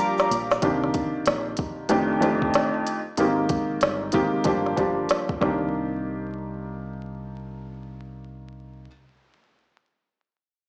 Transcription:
Already playing: F3 G3 A#3 D4 G4 F5 A#5 D6
0.18 snare, shaker
0.31 A#1, closed hi-hat, shaker
0.51 snare, shaker
0.62 C2 D#3 A#3 C4 D4 G4, kick, closed hi-hat
0.84 snare
0.94 kick, closed hi-hat
1.26 A#1, snare, closed hi-hat
1.57 kick, closed hi-hat
1.89 F1 F2 D#3 A3 C4 D4 G4, closed hi-hat
2.20 F2 D#3 A3 C4 D4 G4, closed hi-hat
2.42 kick
2.54 snare, closed hi-hat
2.87 closed hi-hat
3.17 G#1 D#3 G#3 A#3 C4 G4, closed hi-hat
3.49 kick, closed hi-hat
3.81 G1, snare, closed hi-hat
4.12 D#3 G#3 A#3 C4 G4, kick, closed hi-hat
4.44 G1 F3 G3 A#3 D4 G4, kick, closed hi-hat
4.66 snare
4.76 G1 F3 G3 A#3 D4 G4, kick, closed hi-hat
5.09 snare, closed hi-hat
5.29 kick
5.41 C2 D#3 A#3 C4 D4 G4, kick, snare

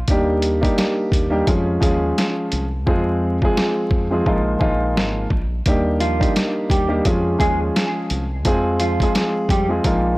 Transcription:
0.08 D#2 G3 A#3 D4 D#4 G4, kick, closed hi-hat
0.42 closed hi-hat
0.61 G3 A#3 D4 D#4 G4, kick, closed hi-hat
0.78 snare, closed hi-hat
1.12 D#2, kick, closed hi-hat
1.30 G3 A#3 D4 D#4 G4
1.47 F2 F3 G#3 C#4 F4 G#4, kick, closed hi-hat
1.80 D#2 F3 G#3 C#4 F4 G#4, kick, closed hi-hat
2.18 snare, closed hi-hat
2.52 C2, closed hi-hat
2.87 F2 F3 G#3 C4 F4 G#4, kick
3.42 F3 G#3 C4 F4 G#4, kick
3.57 snare
3.91 F2, kick
4.10 F3 G#3 C4 F4 G#4
4.26 A#1 F3 G#3 A#3 D#4 F4, kick
4.59 A#1 F3 G#3 A#3 D#4 F4, kick
4.97 G#1, snare
5.30 A#1, kick
5.66 D#2 G3 A#3 D4 D#4 G4, kick, closed hi-hat
6.00 F3 F4, closed hi-hat
6.19 G3 A#3 D4 D#4 G4, kick, closed hi-hat
6.36 snare, closed hi-hat
6.70 D#2 G3 G4, kick, closed hi-hat
6.88 G3 A#3 D4 D#4 G4
7.05 F2 F3 G#3 C#4 F4 G#4, kick, closed hi-hat
7.39 D#2 F3 G#3 C#4 F4 G#4, kick, closed hi-hat
7.76 snare, closed hi-hat
8.10 C2, closed hi-hat
8.45 F2 F3 G#3 C4 F4 G#4, kick, closed hi-hat
8.80 F3 F4, closed hi-hat
9.00 F3 G#3 C4 F4 G#4, kick, closed hi-hat
9.15 snare, closed hi-hat
9.49 F2 G3 G4, kick, closed hi-hat
9.69 F3 G#3 C4 F4 G#4
9.84 A#1 F3 G#3 A#3 D#4 F4, kick, closed hi-hat

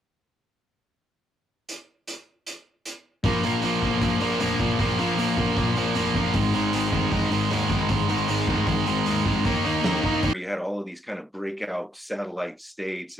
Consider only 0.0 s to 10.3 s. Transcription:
1.69 closed hi-hat
2.07 closed hi-hat
2.47 closed hi-hat
2.85 closed hi-hat
3.24 A#1 A#2 F3 A#3, kick, open hi-hat
3.43 A#1 A#2 F3 A#3, open hi-hat
3.62 A#1 A#2 F3 A#3, open hi-hat
3.82 G1 A#2 F3 A#3, kick, open hi-hat
4.01 A#1 A#2 F3 A#3, kick, open hi-hat
4.21 A#1 A#2 F3 A#3, open hi-hat
4.40 F1 A#2 F3 A#3, open hi-hat
4.59 A#1 A#2 F3 A#3, kick, open hi-hat
4.79 A#1 A#2 F3 A#3, kick, open hi-hat
4.99 A#1 A#2 F3 A#3, open hi-hat
5.17 A#1 A#2 F3 A#3, open hi-hat
5.37 G1 A#2 F3 A#3, kick, open hi-hat
5.57 A#1 A#2 F3 A#3, kick, open hi-hat
5.76 A#1 A#2 F3 A#3, open hi-hat
5.95 F1 A#2 F3 A#3, open hi-hat
6.14 A#1 A#2 F3 A#3, kick, open hi-hat
6.34 G#1 G#2 D#3 G#3, kick, open hi-hat
6.53 G#1 G#2 D#3 G#3, open hi-hat
6.73 G#1 G#2 D#3 G#3, open hi-hat
6.92 F1 G#2 D#3 G#3, kick, open hi-hat
7.11 G#1 G#2 D#3 G#3, kick, open hi-hat
7.31 G#1 G#2 D#3 G#3, open hi-hat
7.50 D#2 G#2 D#3 G#3, open hi-hat
7.70 G#1 G#2 D#3 G#3, kick, open hi-hat
7.89 G#1 G#2 D#3 G#3, kick, open hi-hat
8.09 G#1 G#2 D#3 G#3, open hi-hat
8.28 G#1 G#2 D#3 G#3, open hi-hat
8.47 F1 G#2 D#3 G#3, kick, open hi-hat
8.66 G#1 G#2 D#3 G#3, kick, open hi-hat
8.86 G#1 G#2 D#3 G#3, open hi-hat
9.06 D#2 G#2 D#3 G#3, open hi-hat
9.26 G#1 G#2 D#3 G#3, kick, open hi-hat
9.45 D#2 D#3 A#3 D#4, kick, open hi-hat
9.65 D#2 D#3 A#3 D#4, open hi-hat
9.84 D#2 D#3 A#3 D#4, snare, open hi-hat
10.03 C2 D#3 A#3 D#4, kick, open hi-hat
10.23 D#2 D#3 A#3 D#4, kick, open hi-hat

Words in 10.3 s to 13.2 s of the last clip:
you had all of these kind of breakout satellite states